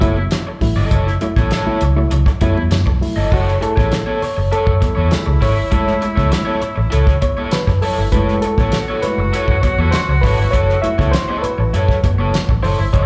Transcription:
0.01 F#1 F#3 A3 E4 A4 C#5, kick, closed hi-hat, muted conga, high conga
0.16 muted overdriven electric guitar stroke, high conga
0.31 A3 E4, muted overdriven electric guitar stroke, snare, closed hi-hat, tambourine
0.47 muted overdriven electric guitar stroke
0.61 A1 F#3 A3 E4, kick, snare, open hi-hat, muted conga, low conga
0.76 G1 E4 A4 D#5
0.91 F#1 E4 A4 C#5, kick, closed hi-hat, muted conga, low conga
1.06 A3 E4, muted overdriven electric guitar stroke, snare
1.21 F#3 A3 E4, muted overdriven electric guitar stroke, closed hi-hat, muted conga
1.36 A1 E4 A4 C#5, kick, snare, high conga
1.51 E4 A4 C#5, snare, closed hi-hat, tambourine
1.66 F#3 A3 E4, muted fingered electric bass stroke, high conga
1.81 C#2, muted overdriven electric guitar stroke, closed hi-hat
1.96 F#3 A3 E4, muted overdriven electric guitar stroke
2.11 C#2, muted overdriven electric guitar stroke, closed hi-hat, high conga
2.26 muted overdriven electric guitar stroke, kick, snare
2.41 F#2 F#3 A3 E4 A4 C#5, kick, closed hi-hat, muted conga, high conga
2.55 E2, muted overdriven electric guitar stroke, high conga
2.71 F#2 A3 E4, muted overdriven electric guitar stroke, snare, closed hi-hat, tambourine
2.86 B1, muted overdriven electric guitar stroke, kick
3.01 F#3 A3 E4, open hi-hat, low conga
3.16 G1 E4 A4 D#5
3.31 F#1 E4 F#4 A4 C#5, kick, crash, muted conga, low conga
3.48 snare
3.61 A3 E4 G#4 A4, muted overdriven electric guitar stroke, closed hi-hat, muted conga
3.76 A1 E4 A4 C#5, kick, snare, high conga
3.91 muted overdriven electric guitar stroke, snare, closed hi-hat, tambourine, muted conga
4.06 E4 A4 C#5, high conga
4.22 C#5, muted overdriven electric guitar stroke, muted fingered electric bass stroke, snare, open hi-hat
4.37 F#1, muted overdriven electric guitar stroke
4.52 E4 A4 C#5, muted fingered electric bass stroke, closed hi-hat, muted conga
4.67 F#2, kick
4.81 muted overdriven electric guitar stroke, kick, snare, closed hi-hat, muted conga, high conga
4.95 E2 E4 A4 C#5, high conga
5.11 A3 E4 G#4, muted overdriven electric guitar stroke, snare, closed hi-hat, tambourine
5.26 C#2, muted overdriven electric guitar stroke
5.41 G#1 E4 A4 C#5, kick, snare, open hi-hat, muted conga, low conga
5.56 G1, muted overdriven electric guitar stroke
5.71 F#1 G#3 A3 E4 A4 C#5, kick, closed hi-hat, muted conga, low conga
5.87 snare
6.01 muted overdriven electric guitar stroke, closed hi-hat, muted conga
6.16 C#2 E4 A4 C#5, kick, snare, high conga
6.30 muted overdriven electric guitar stroke, snare, closed hi-hat, tambourine, muted conga
6.45 E4 A4 C#5, high conga
6.60 muted overdriven electric guitar stroke, muted fingered electric bass stroke, closed hi-hat, muted conga
6.76 A1, muted overdriven electric guitar stroke
6.90 C#2 E4 A4 C#5, closed hi-hat, muted conga
7.07 kick, snare
7.21 C#5, muted overdriven electric guitar stroke, kick, closed hi-hat, muted conga, high conga
7.37 E4 A4 C#5, high conga
7.51 B4, muted overdriven electric guitar stroke, snare, closed hi-hat, tambourine, muted conga
7.67 F#2, muted overdriven electric guitar stroke, kick, snare
7.81 E4 A4 C#5, open hi-hat, low conga
7.98 G1, muted overdriven electric guitar stroke
8.12 F#1 G#3 A3 E4 F#4 A4 B4 C#5, kick, closed hi-hat, muted conga, low conga
8.28 snare
8.42 A4, muted overdriven electric guitar stroke, closed hi-hat
8.57 A1 E4 A4 C#5, kick, snare, high conga
8.72 muted overdriven electric guitar stroke, snare, closed hi-hat, tambourine
8.88 E4 A4 C#5, high conga
9.02 G#3 A3 E4 B4, muted overdriven electric guitar stroke, muted fingered electric bass stroke, snare, closed hi-hat, muted conga
9.18 F#1, muted overdriven electric guitar stroke
9.33 E4 A4 C#5, muted fingered electric bass stroke, closed hi-hat
9.48 F#2, kick
9.62 C#5, muted overdriven electric guitar stroke, kick, snare, closed hi-hat, muted conga, high conga
9.78 E2 E4 A4 C#5, high conga
9.91 C5, muted overdriven electric guitar stroke, snare, closed hi-hat, tambourine
10.08 C#2, muted overdriven electric guitar stroke
10.21 G#1 E4 A4 B4, kick, snare, open hi-hat, muted conga, low conga
10.26 C#5
10.38 G1, muted overdriven electric guitar stroke
10.51 F#1 E4 A4 C#5, kick, closed hi-hat, low conga
10.69 snare
10.82 F#3 A3 E4 E5, muted overdriven electric guitar stroke, closed hi-hat
10.98 C#2 E4 A4 C#5, kick, snare, high conga
11.12 C5, muted overdriven electric guitar stroke, snare, closed hi-hat, tambourine
11.28 E4 A4 C#5, high conga
11.42 B4, muted overdriven electric guitar stroke, muted fingered electric bass stroke, closed hi-hat, muted conga
11.58 A1, muted overdriven electric guitar stroke
11.73 F#2 E4 A4 C#5, closed hi-hat, muted conga
11.89 kick, snare
12.04 F#2, muted overdriven electric guitar stroke, kick, closed hi-hat, muted conga, high conga
12.18 F#1 E4 A4 C#5, high conga
12.34 muted overdriven electric guitar stroke, snare, closed hi-hat, tambourine
12.49 A1, muted overdriven electric guitar stroke, kick
12.63 F#1 E4 A4 C5 C#5, open hi-hat, muted conga, low conga
12.79 G1, muted overdriven electric guitar stroke
12.93 F#1 E4 A4 C#5, kick, closed hi-hat, low conga

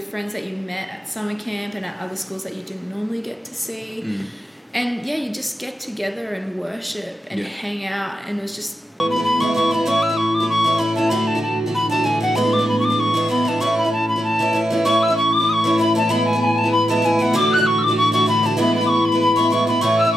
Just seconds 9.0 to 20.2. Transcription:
Already playing: A2 E3 G#3 B3 E4
9.10 B5
9.16 G#3 B3 E4
9.24 B5
9.40 E3 G#3 B3 E4 C#6
9.54 E3 G#3 B3 E4 C#6
9.71 E3 G#3 B3 E4 B5
9.85 A2 E3 A3 C#4 E4 C#6
10.03 E6
10.10 A3 C#4 E4
10.17 C#6
10.34 D6
10.40 A3 C#4 E4
10.49 C#6
10.64 E3 A3 C#4 E4
10.78 E3 A3 C#4 E4 B5
10.95 E3 A3 C#4 E4 A5
11.09 D2 A2 D3 A3 D4 F#4 B5
11.27 A5
11.35 D3 A3 D4 F#4
11.43 A5
11.66 D3 A3 D4 F#4
11.75 B5
11.89 D3 A3 D4 F#4 A5
12.04 D3 A3 D4 F#4 G#5
12.20 D3 A3 D4 F#4 F#5
12.35 E3 G#3 B3 D4 B5
12.53 D6
12.59 G#3 B3 D4
12.68 B5
12.80 C#6
12.85 D6
12.90 G#3 B3 D4
13.00 C#6
13.14 E3 G#3 B3 D4
13.28 E3 G#3 B3 D4 B5
13.45 E3 G#3 B3 D4 A5
13.60 A2 E3 A3 C#4 E4 C#6
13.78 B5
13.85 A3 C#4 E4
13.93 A5
14.09 B5
14.16 A3 C#4 E4
14.24 A5
14.39 E3 A3 C#4 E4
14.53 E3 A3 C#4 E4
14.70 E3 A3 C#4 E4
14.85 A2 E3 A3 C#4 E4 C#6
15.02 E6
15.08 A3 C#4 E4
15.15 C#6
15.32 D6
15.40 A3 C#4 E4
15.48 D#6
15.52 C#6
15.64 E3 A3 C#4 E4
15.78 E3 A3 C#4 E4 B5
15.95 E3 A3 C#4 E4 A5
16.09 E3 G#3 B3 E4 B5
16.26 G#5
16.33 G#3 B3 E4
16.41 G#5 B5
16.58 A5
16.64 G#3 B3 E4
16.72 B5
16.88 E3 G#3 B3 E4 A5
17.02 E3 G#3 B3 E4 G#5
17.19 E3 G#3 B3 E4 F#5
17.33 D2 A2 D3 A3 D4 F#4 D6
17.51 F#6
17.57 D3 A3 D4 F#4
17.65 C#6
17.78 E6
17.82 D6
17.88 D3 A3 D4 F#4
17.97 C#6
18.12 D3 A3 D4 F#4 C#6
18.26 D3 A3 D4 F#4 B5
18.43 D3 A3 D4 F#4 A5
18.57 E3 G#3 B3 E4 B5
18.75 B5
18.81 G#3 B3 E4
18.86 C#6 D6
18.91 C#6
19.05 B5
19.12 G#3 B3 E4
19.20 B5
19.36 E3 G#3 B3 E4 C#6
19.50 E3 G#3 B3 E4 C#6
19.67 E3 G#3 B3 E4 B5
19.81 A2 E3 A3 C#4 E4 C#6
19.99 E6
20.05 A3 C#4 E4
20.12 C#6

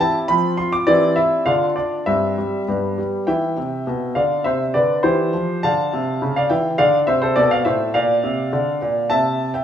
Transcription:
Already playing: C4 G4
0.00 E4 A5
0.28 F3 C4 F4 B5
0.57 F4 C6
0.73 D6
0.87 E3 C4 G4 D5
1.16 E4 E5
1.46 D3 D4 F4 F5
1.76 D4 D5
2.06 G2 C4 G4 E5
2.38 G3
2.68 G2 B3 G4
2.98 G3
3.27 E3 E5 G5
3.57 C3
3.87 B2
4.15 D3 D5 F5
4.44 C3 C5 E5
4.74 D3 B4 D5
5.03 E3 G4 C5
5.33 F3
5.63 D3 F5 A5
5.93 C3
6.22 C#3
6.36 D5 F5
6.50 E3 E5 G5
6.78 D3 D5 F5
7.07 C3 C5 E5
7.22 A4 C5
7.36 B2 A4 D5
7.51 D5 F5
7.65 A2 C5 E5
7.94 A#2 D5 F5
8.24 C3
8.53 D3
8.82 A#2
9.10 C3 E5 A5
9.54 E5 G5

